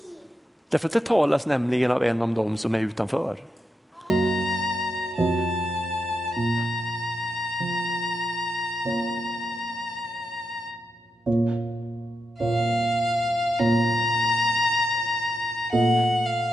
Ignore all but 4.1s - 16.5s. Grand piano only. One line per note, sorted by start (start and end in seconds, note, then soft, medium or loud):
4.10 5.14 F#2 soft
4.10 5.13 A#3 soft
4.10 5.13 F#4 soft
4.10 5.14 D#5 soft
5.18 6.33 F2 soft
5.18 6.33 C4 soft
5.18 6.33 F#4 soft
5.18 6.33 D#5 soft
6.36 11.23 A#2 soft
7.60 9.59 F3 soft
8.85 11.22 A#3 soft
8.85 11.22 F4 soft
8.85 11.23 C#5 soft
11.26 12.37 A#2 soft
11.26 12.37 A#3 soft
11.26 12.37 F4 soft
11.26 12.37 C#5 soft
12.40 13.56 A#2 soft
12.40 13.56 A#3 soft
12.40 13.56 F4 soft
12.40 13.56 C#5 soft
13.59 15.69 A#2 soft
13.59 15.69 A#3 soft
13.59 15.69 F4 soft
13.59 15.69 C#5 soft
15.72 16.53 A#2 soft
15.72 16.53 A3 soft
15.72 16.53 F4 soft
15.72 16.53 D#5 soft